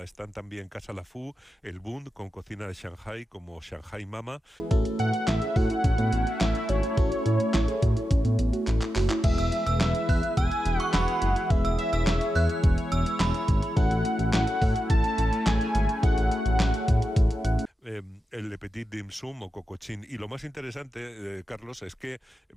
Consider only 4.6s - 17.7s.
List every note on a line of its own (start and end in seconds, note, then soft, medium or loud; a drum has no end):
4.60 4.71 G#3 medium
4.60 4.71 B3 medium
4.60 4.71 G#4 medium
4.71 4.84 A1 loud
4.71 6.93 A3 medium
4.71 9.20 A3 medium
4.71 6.93 C#4 medium
4.71 9.20 C#4 medium
4.71 6.93 E4 medium
4.71 9.20 E4 loud
4.71 4.90 F#4 medium
4.71 6.93 A4 medium
4.71 kick loud
4.71 closed hi-hat medium
4.85 closed hi-hat medium
4.99 5.12 A2 loud
4.99 5.18 E4 medium
4.99 5.29 F#5 loud
4.99 closed hi-hat medium
5.14 closed hi-hat medium
5.27 5.40 A1 loud
5.27 5.37 E4 medium
5.27 5.58 E5 loud
5.27 snare loud
5.27 clap loud
5.27 closed hi-hat medium
5.42 5.51 G#4 medium
5.42 closed hi-hat medium
5.56 5.69 A2 loud
5.56 5.65 F#4 medium
5.56 6.42 F#5 loud
5.56 kick medium
5.56 open hi-hat medium
5.70 5.79 E4 medium
5.70 closed hi-hat medium
5.84 5.97 A1 loud
5.84 5.94 C#4 medium
5.84 kick loud
5.84 closed hi-hat medium
5.98 6.11 A2 loud
5.98 6.08 B3 medium
5.98 closed hi-hat soft
6.12 6.25 A1 loud
6.12 6.22 B3 medium
6.12 closed hi-hat medium
6.27 6.36 F#4 medium
6.27 closed hi-hat medium
6.41 6.54 A1 medium
6.41 6.59 E4 medium
6.41 6.71 E5 loud
6.41 snare loud
6.41 clap loud
6.41 closed hi-hat medium
6.55 closed hi-hat soft
6.69 6.82 G#1 medium
6.69 6.78 F#4 medium
6.69 8.67 C#5 loud
6.69 closed hi-hat medium
6.83 6.92 E4 medium
6.83 closed hi-hat medium
6.97 7.10 A1 loud
6.97 9.20 A3 medium
6.97 9.20 C#4 medium
6.97 9.20 E4 medium
6.97 7.16 F#4 loud
6.97 9.20 A4 medium
6.97 kick loud
6.97 closed hi-hat medium
7.12 closed hi-hat medium
7.26 7.38 A2 loud
7.26 7.44 E4 medium
7.26 closed hi-hat medium
7.40 closed hi-hat medium
7.54 7.67 A1 loud
7.54 7.63 E4 medium
7.54 snare loud
7.54 clap loud
7.54 closed hi-hat medium
7.68 7.77 G#4 medium
7.68 closed hi-hat medium
7.82 7.95 A2 loud
7.82 7.92 F#4 medium
7.82 kick medium
7.82 closed hi-hat medium
7.96 8.06 E4 medium
7.96 closed hi-hat medium
8.11 8.23 A1 loud
8.11 8.20 C#4 medium
8.11 kick loud
8.11 closed hi-hat medium
8.25 8.37 A2 loud
8.25 8.34 B3 medium
8.25 closed hi-hat soft
8.39 8.52 A1 loud
8.39 8.48 B3 medium
8.39 closed hi-hat medium
8.53 8.62 F#4 medium
8.53 closed hi-hat medium
8.67 8.80 A1 loud
8.67 8.86 E4 medium
8.67 clap medium
8.67 closed hi-hat medium
8.81 clap medium
8.81 closed hi-hat soft
8.95 9.08 F#1 loud
8.95 9.05 F#4 medium
8.95 clap medium
8.95 open hi-hat medium
9.10 9.19 E4 medium
9.10 clap medium
9.10 closed hi-hat medium
9.24 9.37 E1 loud
9.24 13.73 E3 medium
9.24 11.46 G#3 medium
9.24 11.46 B3 medium
9.24 17.65 E4 medium
9.24 11.46 E4 medium
9.24 13.73 G#4 medium
9.24 11.46 G#4 medium
9.24 11.48 B4 loud
9.24 9.77 E5 loud
9.24 kick loud
9.24 closed hi-hat medium
9.24 crash loud
9.38 9.51 E1 medium
9.38 9.47 E6 medium
9.38 closed hi-hat medium
9.52 closed hi-hat medium
9.66 9.79 E1 loud
9.66 9.83 E6 medium
9.66 closed hi-hat medium
9.80 9.93 E1 loud
9.80 10.33 E5 loud
9.80 snare loud
9.80 clap loud
9.80 closed hi-hat medium
9.95 closed hi-hat medium
10.09 10.22 E2 loud
10.09 10.18 F#6 medium
10.09 kick loud
10.09 open hi-hat medium
10.23 closed hi-hat medium
10.37 10.50 E1 loud
10.37 10.78 G#5 loud
10.37 10.46 E6 medium
10.37 kick loud
10.37 closed hi-hat medium
10.52 closed hi-hat soft
10.65 10.78 E1 loud
10.65 closed hi-hat medium
10.78 10.94 F#5 loud
10.78 10.88 C#6 medium
10.78 closed hi-hat medium
10.93 11.06 E1 loud
10.93 11.52 F#5 loud
10.93 11.34 B5 medium
10.93 snare loud
10.93 clap loud
10.93 closed hi-hat medium
11.08 closed hi-hat soft
11.22 11.35 F#1 loud
11.22 closed hi-hat medium
11.36 closed hi-hat medium
11.50 11.63 E1 loud
11.50 13.73 G#3 medium
11.50 13.73 B3 medium
11.50 13.73 E4 medium
11.50 13.73 G#4 medium
11.50 13.75 C#5 medium
11.50 11.78 E5 medium
11.50 kick loud
11.50 closed hi-hat medium
11.65 11.77 E1 loud
11.65 11.73 E6 medium
11.65 closed hi-hat medium
11.79 12.60 E5 medium
11.79 closed hi-hat medium
11.93 12.05 E1 loud
11.93 12.10 E6 medium
11.93 closed hi-hat medium
12.07 12.20 E1 loud
12.07 snare loud
12.07 clap loud
12.07 closed hi-hat medium
12.21 closed hi-hat medium
12.35 12.48 E2 loud
12.35 12.44 F#6 medium
12.35 open hi-hat medium
12.49 closed hi-hat medium
12.64 12.76 E1 loud
12.64 kick loud
12.64 closed hi-hat medium
12.78 closed hi-hat soft
12.92 13.04 E1 loud
12.92 13.09 E6 medium
12.92 closed hi-hat medium
13.06 closed hi-hat medium
13.20 13.33 E1 loud
13.20 13.60 B5 medium
13.20 snare loud
13.20 clap loud
13.20 closed hi-hat medium
13.34 closed hi-hat soft
13.48 13.61 G#1 medium
13.48 kick medium
13.48 closed hi-hat medium
13.62 closed hi-hat medium
13.76 13.89 A1 loud
13.76 15.99 A3 medium
13.76 17.65 A3 medium
13.76 15.99 C#4 medium
13.76 17.65 C#4 medium
13.76 15.99 E4 medium
13.76 15.99 A4 medium
13.76 14.29 F#5 loud
13.76 kick loud
13.76 closed hi-hat medium
13.91 14.03 A1 loud
13.91 closed hi-hat medium
14.05 closed hi-hat medium
14.19 14.32 A1 loud
14.19 closed hi-hat medium
14.33 14.46 A1 loud
14.33 14.86 F#5 loud
14.33 snare loud
14.33 clap loud
14.33 closed hi-hat medium
14.47 closed hi-hat medium
14.62 14.74 A2 loud
14.62 kick medium
14.62 open hi-hat medium
14.76 closed hi-hat medium
14.90 15.03 A1 loud
14.90 15.48 A5 loud
14.90 kick loud
14.90 closed hi-hat medium
15.04 closed hi-hat soft
15.18 15.31 A1 loud
15.18 closed hi-hat medium
15.33 closed hi-hat medium
15.46 15.59 A1 loud
15.46 16.03 G#5 loud
15.46 snare loud
15.46 clap loud
15.46 closed hi-hat medium
15.61 closed hi-hat soft
15.75 15.87 G#1 loud
15.75 closed hi-hat medium
15.89 closed hi-hat medium
16.03 16.16 A1 loud
16.03 17.65 A3 medium
16.03 17.65 C#4 medium
16.03 17.65 E4 medium
16.03 17.65 G#4 medium
16.03 16.30 F#5 loud
16.03 kick loud
16.03 closed hi-hat medium
16.17 16.30 A1 loud
16.17 closed hi-hat medium
16.31 17.13 F#5 loud
16.31 closed hi-hat medium
16.46 16.58 A1 medium
16.46 closed hi-hat medium
16.59 16.72 A1 loud
16.59 snare loud
16.59 clap loud
16.59 closed hi-hat medium
16.74 closed hi-hat medium
16.88 17.01 A2 loud
16.88 kick loud
16.88 closed hi-hat medium
17.02 closed hi-hat medium
17.16 17.29 A1 loud
17.16 kick loud
17.16 closed hi-hat medium
17.31 closed hi-hat soft
17.44 17.57 A1 loud
17.44 17.65 F#5 medium
17.44 closed hi-hat medium
17.59 closed hi-hat medium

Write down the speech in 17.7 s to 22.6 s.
eh, el Le Petit Dim Sum o Cocochin. Y lo más interesante, eh, Carlos, es que eh,